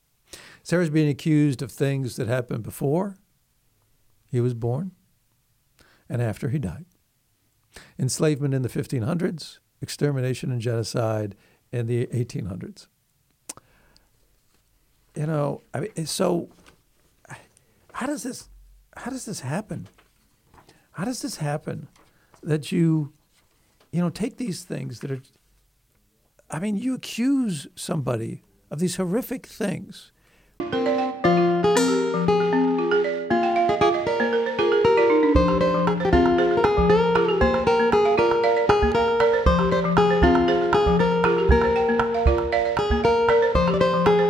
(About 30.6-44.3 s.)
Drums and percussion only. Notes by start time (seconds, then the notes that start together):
35.35 calabash thump
35.48 calabash click
35.75 calabash click
35.87 calabash click
36.01 calabash click
36.13 calabash thump
36.26 calabash click
36.64 calabash click
36.78 calabash thump
37.16 calabash click
37.28 calabash click
37.42 calabash thump
37.54 calabash click
37.80 calabash click
37.92 calabash click
38.06 calabash click
38.31 calabash click
38.70 calabash click
38.82 calabash thump
39.08 calabash click
39.20 calabash click
39.33 calabash click
39.46 calabash thump
39.59 calabash click
39.84 calabash click
39.97 calabash click
40.09 calabash click
40.22 calabash thump
40.35 calabash click
40.73 calabash click
40.86 calabash thump
41.12 calabash click
41.24 calabash click
41.37 calabash click
41.49 calabash thump, calabash click
41.62 calabash click
42.00 calabash click
42.26 calabash thump
42.38 calabash click
42.77 calabash click
42.90 calabash thump
43.29 calabash click
43.55 calabash thump
43.68 calabash click
43.93 calabash click
44.06 calabash click
44.19 calabash click